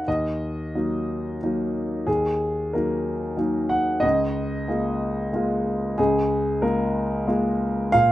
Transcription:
grand piano
0.08 D#2 D#5
0.75 F#3 A#3 D#4
1.43 F#3 A#3 D#4
2.07 D#2 G#4
2.73 F#3 A#3 D#4 A#4
3.37 F#3 A#3 D#4
3.69 F#5
4.00 C#2 D#5
4.68 G#3 A#3 F4
5.33 G#3 A#3 F4
5.98 C#2 G#4
6.62 G#3 A#3 F4 A#4
7.27 G#3 A#3 F4
7.92 A#2 F5

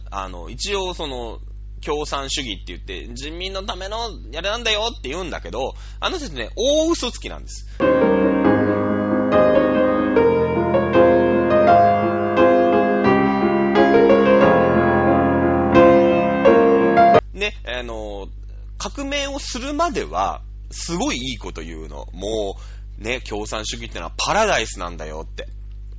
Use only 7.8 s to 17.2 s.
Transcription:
upright piano
7.81 C#4 D#4 C5
8.01 G3 A#4
8.23 C#4 D#4
8.44 G#1 C4 D#4 G#4
8.67 C4 D#4
8.89 G#3
9.11 C4 D#4
9.32 D#2 G#4 C5 D#5
9.55 C4 D#4 C#5
9.75 G#3 C5
9.97 C4 D#4
10.16 F1 A#4
10.55 G#3 F4
10.74 C#5
10.93 C4 F4 G#4 C5
11.33 G#3 F4
11.50 D#5
11.67 G#1 G#4 C5 F5
12.02 G#3 F4
12.37 C4 F4 G#4 C5
12.72 G#3 F4 G#4
13.04 C#2 G4
13.41 G#3 F4
13.75 C#4 F4 G#4
13.94 A#4
14.09 G#3 F4 C#5
14.25 C5
14.41 F1 F2 F4 G#4 C#5
14.74 G#3 F4
15.07 C#4 F4
15.41 G#3 F4
15.72 C#2 F4 C5
16.10 F3 F4
16.45 A#3 F4 A#4 C#5
16.80 F3 F4
16.97 F5
17.13 D#1 D#2 G4 A#4 D#5

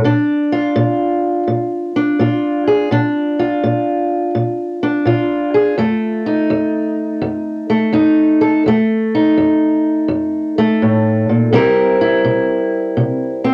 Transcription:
steel-string acoustic guitar
0.04 A#2 D4
0.52 F4
0.76 A#2
1.48 A#2
1.96 D4
2.19 A#2 F4
2.68 G#4
2.91 A#2 D4
3.39 F4
3.64 A#2
4.35 A#2
4.83 D4
5.05 A#2 F4
5.54 G#4
5.78 F2 A3
6.26 D#4
6.50 F2
7.21 F2
7.70 A3
7.93 F2 D#4
8.41 A4
8.66 F2 A3
9.15 D#4
9.37 F2
10.08 F2
10.58 A3
10.82 A2
11.29 A#2
11.53 C3 G3 C4 E4 A#4
12.01 E4
12.25 C3
12.97 C3
13.44 C4

